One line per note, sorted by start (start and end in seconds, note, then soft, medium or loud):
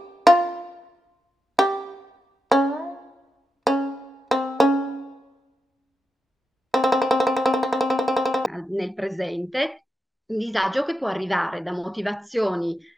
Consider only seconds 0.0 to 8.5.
0.00 0.25 G4 medium
0.27 1.56 F4 medium
1.59 2.49 G4 medium
2.52 2.88 C#4 medium
2.88 3.62 F4 medium
3.67 4.27 C#4 medium
4.31 4.58 C4 medium
4.60 5.82 C#4 medium
5.82 6.71 C4 medium
6.74 6.82 C4 medium
6.84 6.91 C4 medium
6.92 7.00 C4 medium
7.02 7.09 C4 soft
7.11 7.18 C4 medium
7.20 7.26 C4 soft
7.27 7.35 C4 medium
7.36 7.44 C4 soft
7.46 7.52 C4 soft
7.54 7.62 C4 soft
7.63 7.71 C4 soft
7.73 7.79 C4 soft
7.81 7.89 C4 soft
7.90 7.98 C4 soft
7.99 8.07 C4 soft
8.08 8.15 C4 soft
8.16 8.24 C4 soft
8.25 8.33 C4 soft
8.34 8.44 C4 soft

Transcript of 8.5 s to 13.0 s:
nel presente, un disagio che può arrivare da motivazioni